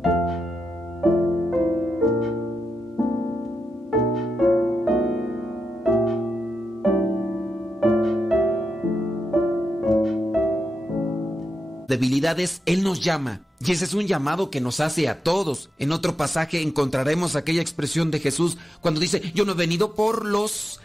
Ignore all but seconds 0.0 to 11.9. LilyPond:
<<
  \new Staff \with { instrumentName = "Grand piano" } { \time 4/4 \key d \minor \tempo 4 = 61 <a' f''>4 <f' d''>8 <e' c''>8 <d' bes'>4. r8 | <dis' a'>8 <f' cis''>8 <fis' dis''>4 <g' e''>4 <g' d''>4 | <f' d''>8 <g' e''>4 <f' d''>8 <e' cis''>8 <g' e''>4 r8 | }
  \new Staff \with { instrumentName = "Grand piano" } { \time 4/4 \key d \minor f,4 <f a e''>4 bes,4 <bes c' d'>4 | b,4 <a b dis'>4 bes,4 <g d' e'>4 | a,4 <f a d'>4 a,4 <e a cis'>4 | }
>>